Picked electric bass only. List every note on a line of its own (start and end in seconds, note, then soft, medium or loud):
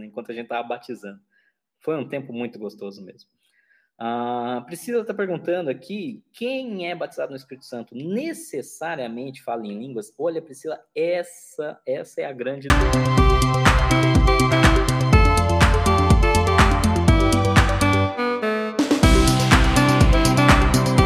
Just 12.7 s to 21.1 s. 12.70 12.89 C2 medium
12.93 13.03 C3 medium
13.05 13.15 C3 medium
13.18 13.37 C2 medium
13.42 13.52 C3 loud
13.54 13.64 C3 loud
13.66 13.86 C2 medium
13.90 14.00 C3 medium
14.03 14.13 C3 medium
14.15 14.25 C2 loud
14.40 14.49 C3 medium
14.52 14.62 C3 medium
14.64 14.74 C2 medium
14.88 14.98 C3 medium
15.00 15.10 C3 medium
15.13 15.32 F1 medium
15.37 15.47 F2 loud
15.49 15.59 F2 loud
15.62 15.81 F1 medium
15.86 15.96 F2 medium
15.98 16.08 F2 medium
16.10 16.20 F1 medium
16.35 16.45 F2 medium
16.47 16.57 F2 medium
16.59 16.79 F1 medium
16.83 16.93 F2 medium
16.96 17.06 F2 medium
17.08 17.28 G1 medium
17.32 17.42 G2 loud
17.44 17.54 G2 loud
17.57 17.76 G1 medium
17.81 17.91 G2 medium
17.93 18.03 G2 medium
19.03 19.23 C2 loud
19.27 19.37 C3 loud
19.39 19.49 C3 loud
19.52 19.72 C2 medium
19.76 19.86 C3 medium
19.88 19.98 C3 medium
20.00 20.10 C2 medium
20.25 20.35 C3 medium
20.37 20.47 C3 medium
20.49 20.69 C2 medium
20.74 20.84 C3 medium
20.86 20.96 C3 medium
20.98 21.06 C2 loud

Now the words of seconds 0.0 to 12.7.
né, enquanto a gente estava batizando. Foi um tempo muito gostoso mesmo. A Priscila está perguntando aqui: quem é batizado no Espírito Santo necessariamente fala em línguas? Olha, Priscila, essa, essa é a grande